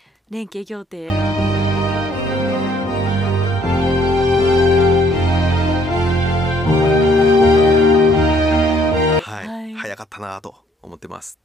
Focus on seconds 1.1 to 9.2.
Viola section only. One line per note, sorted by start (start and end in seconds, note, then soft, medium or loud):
1.18 1.37 A#4 soft
1.18 1.37 G5 soft
1.37 1.55 G4 soft
1.37 1.54 D#5 soft
1.56 1.74 A#4 soft
1.56 1.74 G5 soft
1.75 1.93 G4 soft
1.75 1.93 D#5 soft
1.93 2.12 A#4 soft
1.93 2.12 G5 soft
2.13 2.30 G4 soft
2.13 2.30 D#5 soft
2.31 2.50 A#4 soft
2.31 2.50 G5 soft
2.50 2.69 G4 soft
2.50 2.69 D#5 soft
2.68 2.87 A#4 soft
2.68 2.87 G5 soft
2.88 3.05 G4 soft
2.88 3.05 D#5 soft
3.06 3.25 A#4 soft
3.06 3.25 G5 soft
3.26 3.44 G4 soft
3.26 3.44 D#5 soft
3.44 3.63 A#4 soft
3.44 3.63 G5 soft
3.64 3.81 A4 medium
3.64 3.81 F5 medium
3.83 4.01 C5 soft
3.83 4.01 G5 soft
4.02 4.20 A4 soft
4.02 4.20 F5 soft
4.20 4.38 C5 soft
4.20 4.38 G5 soft
4.38 4.56 A4 soft
4.38 4.56 F5 soft
4.57 4.76 C5 soft
4.57 4.76 G5 soft
4.76 4.95 A4 soft
4.76 4.94 F5 medium
4.94 5.13 C5 soft
4.94 5.13 G5 soft
5.13 5.31 A4 soft
5.13 5.31 F5 soft
5.32 5.51 C5 soft
5.32 5.51 G5 soft
5.51 5.70 A4 soft
5.51 5.70 F5 soft
5.70 5.90 C5 soft
5.70 5.89 G5 soft
5.90 6.08 A4 medium
5.90 6.08 F5 medium
6.08 6.28 C5 soft
6.08 6.28 G5 soft
6.28 6.47 A4 soft
6.28 6.47 F5 soft
6.47 6.65 C5 soft
6.47 6.65 G5 soft
6.66 6.83 F5 medium
6.66 6.83 G5 medium
6.84 7.02 D#5 medium
6.84 7.02 G5 medium
7.03 7.21 F5 soft
7.03 7.19 G5 soft
7.20 7.39 D#5 medium
7.20 7.38 G5 medium
7.39 7.56 F5 medium
7.39 7.56 G5 soft
7.57 7.76 D#5 medium
7.57 7.75 G5 medium
7.76 7.94 F5 soft
7.76 7.93 G5 soft
7.95 8.13 D#5 soft
7.95 8.11 G5 soft
8.12 8.31 F5 medium
8.12 8.30 G5 medium
8.32 8.52 D#5 soft
8.32 8.50 G5 soft
8.51 8.72 F5 soft
8.51 8.70 G5 soft
8.71 8.92 D#5 soft
8.71 8.91 G5 soft
8.92 9.10 F5 medium
8.92 9.10 G5 medium
9.11 9.19 D#5 medium
9.11 9.19 G5 soft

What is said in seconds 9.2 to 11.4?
はい、はい、早かったなと思ってます。